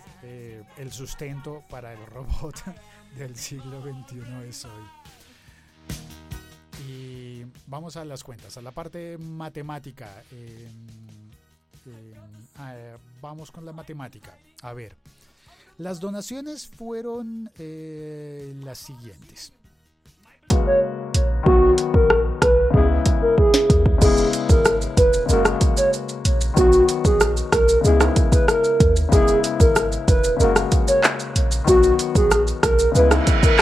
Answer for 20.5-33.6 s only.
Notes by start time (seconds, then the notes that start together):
Already playing: C#3 G#3 A#3 F#4
20.50 kick, closed hi-hat
20.67 C#5
21.14 A#1, closed hi-hat
21.43 B1 D#3 F#3 F#4, kick
21.48 B3 F#4
21.78 closed hi-hat
21.94 A#1 A#4, kick
22.10 cross-stick
22.42 B1 B4, kick, cross-stick, closed hi-hat
22.71 C#2 C#3 G#3 G#4, kick
22.75 B3 E4
23.06 kick, closed hi-hat
23.22 A#4
23.38 G#4, kick
23.54 snare
23.70 D#2, kick, closed hi-hat
23.86 kick
23.98 E1 C#3 G#3 G#4, kick, crash, maracas, shaker
24.03 B3 E4
24.17 maracas, shaker
24.33 closed hi-hat, shaker, maracas
24.49 G#1 A#4, kick, maracas, shaker
24.65 cross-stick, maracas, shaker
24.81 maracas, shaker
24.97 E1 B4, kick, closed hi-hat, shaker, maracas
25.13 maracas, shaker
25.26 F#1 C#3 G#3 A#4, maracas, shaker
25.31 A#3 F#4
25.45 cross-stick, maracas, shaker
25.61 kick, closed hi-hat, shaker, maracas
25.77 C#5, maracas, shaker
25.93 shaker, maracas
26.09 maracas, shaker
26.25 A#1, closed hi-hat, shaker
26.41 shaker, maracas
26.54 B1 D#3 F#3 F#4, kick, maracas, shaker
26.58 B3 F#4
26.72 maracas, shaker
26.89 closed hi-hat, shaker, maracas
27.05 A#1 G#4, kick, maracas, shaker
27.20 cross-stick, maracas, shaker
27.37 shaker, maracas
27.53 B1 A#4, kick, cross-stick, closed hi-hat, shaker, maracas
27.68 maracas, shaker
27.81 C#2 C#3 G#3 G#4, maracas, shaker
27.86 B3 E4
28.01 cross-stick, high timbale, maracas, shaker
28.16 kick, closed hi-hat, shaker, maracas
28.32 B4, kick, maracas, shaker
28.48 A#4, cross-stick, shaker, maracas
28.64 shaker, maracas
28.80 D#2, kick, closed hi-hat, shaker
28.96 shaker, maracas
29.09 E1 C#3 G#3 G#4, kick, maracas, shaker
29.14 B3 E4
29.28 maracas, shaker
29.44 closed hi-hat, shaker, maracas
29.60 G#1 A#4, kick, maracas, shaker
29.76 cross-stick, maracas, shaker
29.92 shaker, maracas
30.08 E1 B4, kick, closed hi-hat, shaker, maracas
30.24 maracas, shaker
30.37 F#1 C#3 G#3 A#4, maracas, shaker
30.41 A#3 F#4
30.56 cross-stick, maracas, shaker
30.72 kick, closed hi-hat, shaker, maracas
30.88 C#5, maracas, shaker
31.04 clap, shaker, maracas
31.19 shaker, maracas
31.36 A#1, closed hi-hat, shaker
31.51 shaker, maracas
31.64 B1 D#3 F#3 F#4, kick, maracas, shaker
31.69 B3 F#4
31.83 maracas, shaker
31.99 closed hi-hat, shaker, maracas
32.15 A#1 G#4, kick, shaker, maracas
32.31 cross-stick, maracas, shaker
32.47 shaker, maracas
32.63 B1 A#4, kick, cross-stick, closed hi-hat, shaker, maracas
32.79 maracas, shaker
32.92 C#2 C#3 G#3 B4, reverse cymbal, maracas, shaker
32.96 B3 E4
33.11 cross-stick, high timbale, maracas, shaker
33.27 kick, closed hi-hat, shaker, maracas
33.43 A#4, kick, maracas, shaker